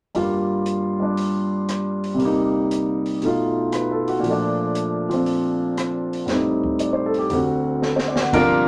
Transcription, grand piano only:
0, 0, Header, 1, 2, 480
1, 0, Start_track
1, 0, Key_signature, -2, "minor"
1, 0, Tempo, 510204
1, 149, Time_signature, 4, 2, 24, 8
1, 8161, End_track
2, 0, Start_track
2, 0, Title_t, "Grand piano"
2, 0, Program_c, 0, 0
2, 137, Note_on_c, 0, 43, 42
2, 144, Note_on_c, 0, 55, 41
2, 148, Note_on_c, 0, 58, 42
2, 152, Note_on_c, 0, 65, 53
2, 922, Note_off_c, 0, 55, 0
2, 936, Note_on_c, 0, 55, 42
2, 961, Note_on_c, 0, 62, 46
2, 2016, Note_on_c, 0, 48, 50
2, 2037, Note_off_c, 0, 55, 0
2, 2051, Note_on_c, 0, 55, 43
2, 2064, Note_off_c, 0, 43, 0
2, 2068, Note_off_c, 0, 58, 0
2, 2071, Note_off_c, 0, 65, 0
2, 2075, Note_off_c, 0, 62, 0
2, 2082, Note_on_c, 0, 58, 43
2, 2117, Note_on_c, 0, 63, 54
2, 3003, Note_off_c, 0, 48, 0
2, 3021, Note_off_c, 0, 55, 0
2, 3025, Note_on_c, 0, 47, 44
2, 3036, Note_off_c, 0, 58, 0
2, 3041, Note_off_c, 0, 63, 0
2, 3044, Note_on_c, 0, 57, 43
2, 3056, Note_on_c, 0, 63, 41
2, 3072, Note_on_c, 0, 65, 49
2, 3518, Note_on_c, 0, 71, 41
2, 3681, Note_on_c, 0, 69, 46
2, 3822, Note_off_c, 0, 71, 0
2, 3837, Note_on_c, 0, 66, 48
2, 3928, Note_off_c, 0, 69, 0
2, 3945, Note_on_c, 0, 46, 50
2, 3979, Note_on_c, 0, 53, 46
2, 3988, Note_off_c, 0, 47, 0
2, 3998, Note_off_c, 0, 57, 0
2, 4003, Note_off_c, 0, 63, 0
2, 4011, Note_off_c, 0, 65, 0
2, 4016, Note_on_c, 0, 57, 46
2, 4048, Note_on_c, 0, 62, 56
2, 4086, Note_off_c, 0, 66, 0
2, 4777, Note_off_c, 0, 53, 0
2, 4791, Note_on_c, 0, 53, 45
2, 4824, Note_on_c, 0, 60, 47
2, 5889, Note_off_c, 0, 46, 0
2, 5890, Note_on_c, 0, 45, 43
2, 5910, Note_off_c, 0, 60, 0
2, 5911, Note_off_c, 0, 53, 0
2, 5911, Note_on_c, 0, 55, 39
2, 5924, Note_off_c, 0, 57, 0
2, 5924, Note_on_c, 0, 60, 40
2, 5940, Note_off_c, 0, 62, 0
2, 5942, Note_on_c, 0, 63, 45
2, 6398, Note_on_c, 0, 74, 37
2, 6519, Note_on_c, 0, 72, 43
2, 6626, Note_off_c, 0, 74, 0
2, 6642, Note_on_c, 0, 69, 47
2, 6725, Note_off_c, 0, 72, 0
2, 6759, Note_on_c, 0, 67, 51
2, 6783, Note_off_c, 0, 69, 0
2, 6861, Note_off_c, 0, 45, 0
2, 6863, Note_on_c, 0, 38, 43
2, 6871, Note_off_c, 0, 55, 0
2, 6877, Note_on_c, 0, 50, 40
2, 6878, Note_off_c, 0, 60, 0
2, 6887, Note_off_c, 0, 63, 0
2, 6895, Note_on_c, 0, 60, 42
2, 6914, Note_on_c, 0, 66, 48
2, 6923, Note_off_c, 0, 67, 0
2, 7360, Note_on_c, 0, 69, 41
2, 7490, Note_on_c, 0, 72, 42
2, 7587, Note_off_c, 0, 69, 0
2, 7598, Note_on_c, 0, 74, 46
2, 7691, Note_off_c, 0, 72, 0
2, 7733, Note_on_c, 0, 78, 43
2, 7741, Note_off_c, 0, 74, 0
2, 7827, Note_off_c, 0, 38, 0
2, 7834, Note_off_c, 0, 50, 0
2, 7842, Note_on_c, 0, 48, 50
2, 7843, Note_off_c, 0, 60, 0
2, 7843, Note_on_c, 0, 70, 96
2, 7846, Note_on_c, 0, 53, 47
2, 7853, Note_off_c, 0, 66, 0
2, 7853, Note_on_c, 0, 58, 49
2, 7853, Note_on_c, 0, 62, 58
2, 7860, Note_on_c, 0, 65, 69
2, 7891, Note_off_c, 0, 78, 0
2, 8161, Note_off_c, 0, 48, 0
2, 8161, Note_off_c, 0, 53, 0
2, 8161, Note_off_c, 0, 58, 0
2, 8161, Note_off_c, 0, 62, 0
2, 8161, Note_off_c, 0, 65, 0
2, 8161, Note_off_c, 0, 70, 0
2, 8161, End_track
0, 0, End_of_file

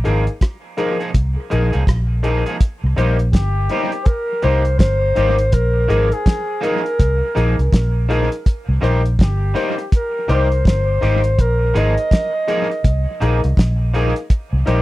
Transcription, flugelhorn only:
0, 0, Header, 1, 2, 480
1, 0, Start_track
1, 0, Key_signature, -3, "minor"
1, 0, Tempo, 730816
1, 1716, Time_signature, 4, 2, 24, 8
1, 9729, End_track
2, 0, Start_track
2, 0, Title_t, "Flugelhorn"
2, 0, Program_c, 0, 56
2, 2193, Note_on_c, 0, 67, 97
2, 2647, Note_on_c, 0, 72, 75
2, 2657, Note_off_c, 0, 67, 0
2, 2667, Note_on_c, 0, 70, 100
2, 2677, Note_off_c, 0, 72, 0
2, 2914, Note_on_c, 0, 72, 112
2, 2924, Note_off_c, 0, 70, 0
2, 3146, Note_off_c, 0, 72, 0
2, 3150, Note_on_c, 0, 72, 122
2, 3634, Note_on_c, 0, 70, 112
2, 3644, Note_off_c, 0, 72, 0
2, 4027, Note_on_c, 0, 68, 102
2, 4037, Note_off_c, 0, 70, 0
2, 4355, Note_on_c, 0, 70, 102
2, 4365, Note_off_c, 0, 68, 0
2, 5315, Note_off_c, 0, 70, 0
2, 6056, Note_on_c, 0, 67, 88
2, 6499, Note_off_c, 0, 67, 0
2, 6539, Note_on_c, 0, 70, 100
2, 6769, Note_on_c, 0, 72, 107
2, 6779, Note_off_c, 0, 70, 0
2, 7002, Note_off_c, 0, 72, 0
2, 7008, Note_on_c, 0, 72, 119
2, 7491, Note_on_c, 0, 70, 108
2, 7501, Note_off_c, 0, 72, 0
2, 7740, Note_on_c, 0, 75, 123
2, 7750, Note_off_c, 0, 70, 0
2, 8687, Note_off_c, 0, 75, 0
2, 9729, End_track
0, 0, End_of_file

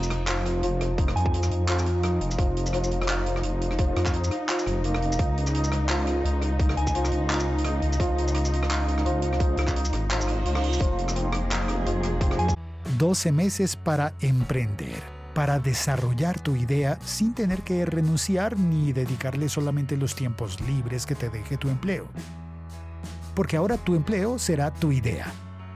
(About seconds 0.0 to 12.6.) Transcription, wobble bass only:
0, 0, Header, 1, 2, 480
1, 0, Start_track
1, 0, Key_signature, -4, "minor"
1, 0, Tempo, 350877
1, 1343, Time_signature, 4, 2, 24, 8
1, 17177, End_track
2, 0, Start_track
2, 0, Title_t, "Wobble bass"
2, 0, Program_c, 0, 39
2, 0, Note_on_c, 0, 29, 99
2, 847, Note_off_c, 0, 29, 0
2, 859, Note_on_c, 0, 29, 105
2, 1565, Note_off_c, 0, 29, 0
2, 1582, Note_on_c, 0, 41, 102
2, 2046, Note_off_c, 0, 41, 0
2, 2061, Note_on_c, 0, 41, 98
2, 3006, Note_off_c, 0, 41, 0
2, 3022, Note_on_c, 0, 29, 91
2, 3246, Note_off_c, 0, 29, 0
2, 3263, Note_on_c, 0, 29, 102
2, 4687, Note_off_c, 0, 29, 0
2, 4702, Note_on_c, 0, 29, 97
2, 5406, Note_off_c, 0, 29, 0
2, 5420, Note_on_c, 0, 41, 97
2, 5885, Note_off_c, 0, 41, 0
2, 6383, Note_on_c, 0, 29, 97
2, 7087, Note_off_c, 0, 29, 0
2, 7103, Note_on_c, 0, 37, 96
2, 8527, Note_off_c, 0, 37, 0
2, 8541, Note_on_c, 0, 37, 98
2, 9246, Note_off_c, 0, 37, 0
2, 9262, Note_on_c, 0, 37, 99
2, 9726, Note_off_c, 0, 37, 0
2, 9740, Note_on_c, 0, 37, 99
2, 10685, Note_off_c, 0, 37, 0
2, 10703, Note_on_c, 0, 37, 99
2, 10927, Note_off_c, 0, 37, 0
2, 10942, Note_on_c, 0, 37, 99
2, 12366, Note_off_c, 0, 37, 0
2, 12382, Note_on_c, 0, 37, 103
2, 13086, Note_off_c, 0, 37, 0
2, 13099, Note_on_c, 0, 37, 102
2, 13565, Note_off_c, 0, 37, 0
2, 13583, Note_on_c, 0, 32, 94
2, 14287, Note_off_c, 0, 32, 0
2, 14302, Note_on_c, 0, 37, 101
2, 14766, Note_off_c, 0, 37, 0
2, 14782, Note_on_c, 0, 29, 96
2, 16206, Note_off_c, 0, 29, 0
2, 16221, Note_on_c, 0, 29, 97
2, 16926, Note_off_c, 0, 29, 0
2, 16944, Note_on_c, 0, 41, 98
2, 17177, Note_off_c, 0, 41, 0
2, 17177, End_track
0, 0, End_of_file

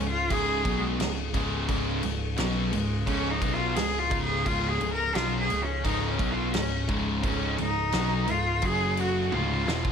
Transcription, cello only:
0, 0, Header, 1, 2, 480
1, 0, Start_track
1, 0, Tempo, 694444
1, 1165, Time_signature, 4, 2, 24, 8
1, 6853, End_track
2, 0, Start_track
2, 0, Title_t, "Cello"
2, 0, Program_c, 0, 42
2, 61, Note_on_c, 0, 65, 114
2, 214, Note_on_c, 0, 68, 127
2, 224, Note_off_c, 0, 65, 0
2, 540, Note_on_c, 0, 56, 92
2, 550, Note_off_c, 0, 68, 0
2, 772, Note_off_c, 0, 56, 0
2, 1882, Note_on_c, 0, 56, 93
2, 2128, Note_on_c, 0, 61, 108
2, 2139, Note_off_c, 0, 56, 0
2, 2283, Note_on_c, 0, 63, 91
2, 2293, Note_off_c, 0, 61, 0
2, 2438, Note_on_c, 0, 65, 96
2, 2449, Note_off_c, 0, 63, 0
2, 2592, Note_on_c, 0, 68, 105
2, 2603, Note_off_c, 0, 65, 0
2, 2755, Note_on_c, 0, 65, 111
2, 2765, Note_off_c, 0, 68, 0
2, 2918, Note_off_c, 0, 65, 0
2, 2928, Note_on_c, 0, 68, 107
2, 3078, Note_on_c, 0, 65, 112
2, 3088, Note_off_c, 0, 68, 0
2, 3234, Note_on_c, 0, 68, 114
2, 3245, Note_off_c, 0, 65, 0
2, 3398, Note_off_c, 0, 68, 0
2, 3405, Note_on_c, 0, 70, 127
2, 3562, Note_on_c, 0, 65, 116
2, 3573, Note_off_c, 0, 70, 0
2, 3722, Note_off_c, 0, 65, 0
2, 3730, Note_on_c, 0, 68, 104
2, 3892, Note_on_c, 0, 61, 100
2, 3902, Note_off_c, 0, 68, 0
2, 4041, Note_on_c, 0, 63, 118
2, 4051, Note_off_c, 0, 61, 0
2, 4159, Note_off_c, 0, 63, 0
2, 4159, Note_on_c, 0, 63, 77
2, 4205, Note_on_c, 0, 61, 90
2, 4215, Note_off_c, 0, 63, 0
2, 4365, Note_on_c, 0, 65, 90
2, 4376, Note_off_c, 0, 61, 0
2, 4516, Note_off_c, 0, 65, 0
2, 4521, Note_on_c, 0, 61, 84
2, 4745, Note_off_c, 0, 61, 0
2, 4952, Note_on_c, 0, 60, 75
2, 5029, Note_on_c, 0, 61, 91
2, 5039, Note_off_c, 0, 60, 0
2, 5256, Note_off_c, 0, 61, 0
2, 5261, Note_on_c, 0, 63, 125
2, 5740, Note_on_c, 0, 65, 115
2, 5750, Note_off_c, 0, 63, 0
2, 5979, Note_on_c, 0, 68, 127
2, 5990, Note_off_c, 0, 65, 0
2, 6214, Note_on_c, 0, 66, 105
2, 6224, Note_off_c, 0, 68, 0
2, 6455, Note_on_c, 0, 65, 87
2, 6466, Note_off_c, 0, 66, 0
2, 6853, Note_off_c, 0, 65, 0
2, 6853, End_track
0, 0, End_of_file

